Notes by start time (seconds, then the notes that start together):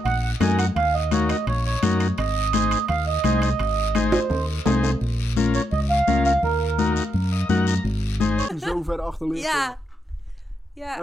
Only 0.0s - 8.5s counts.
0.05 A#1 F#5, high conga, high timbale, long guiro
0.23 F#5
0.40 F#2 D#4 F#4 A#4 G#5, high conga, high timbale, low timbale, short guiro
0.59 F#5, high timbale, short guiro
0.76 D#2 F5, high conga, high timbale, long guiro
0.94 D#5
1.11 D#4 F#4 A#4 C#5, high conga, high timbale, short guiro
1.29 D#5, high timbale, short guiro
1.47 A#1 C#5, high conga, high timbale, long guiro
1.66 C#5
1.82 F#2 D#4 F#4 A#4, high conga, high timbale, short guiro
2.00 high timbale, short guiro
2.18 G#1 D#5, high conga, high timbale, long guiro
2.53 D#4 G#4 C5, high conga, high timbale, short guiro
2.71 high timbale, short guiro
2.88 D#2 F5, high conga, high timbale, long guiro
3.07 D#5
3.24 C2 D#4 G#4 C5, high conga, high timbale, short guiro
3.42 D#5, high timbale, short guiro
3.59 G#1, high conga, high timbale, long guiro
3.95 D#4 G#4 C5, high conga, high timbale, short guiro
4.12 C5, high timbale, short guiro
4.30 D#2, high conga, low timbale, long guiro
4.66 C2 D#4 G#4 C5, high conga, low timbale, short guiro
4.83 low timbale, short guiro
5.01 A#1, high conga, long guiro
5.36 C#4 F4 A#4, high conga, short guiro
5.54 C#5, short guiro
5.71 C#2 D#5, high conga, long guiro
5.90 F5
6.07 C#2 C#4 F4 A#4, high conga, short guiro
6.25 F5, short guiro
6.43 D#2 A#4, high conga, long guiro
6.78 D#4 F#4 A#4, high conga, short guiro
6.96 short guiro
7.13 F#2, high conga, long guiro
7.32 D#5
7.49 F#2 D#4 F#4 A#4 F#5, high conga, short guiro
7.67 A#5, short guiro
7.84 G#1, high conga, long guiro
8.20 D#4 G#4 C5, high conga, short guiro
8.38 C#5, short guiro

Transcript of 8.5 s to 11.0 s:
hij zo ver achter ligt. Ja. Nou Ja.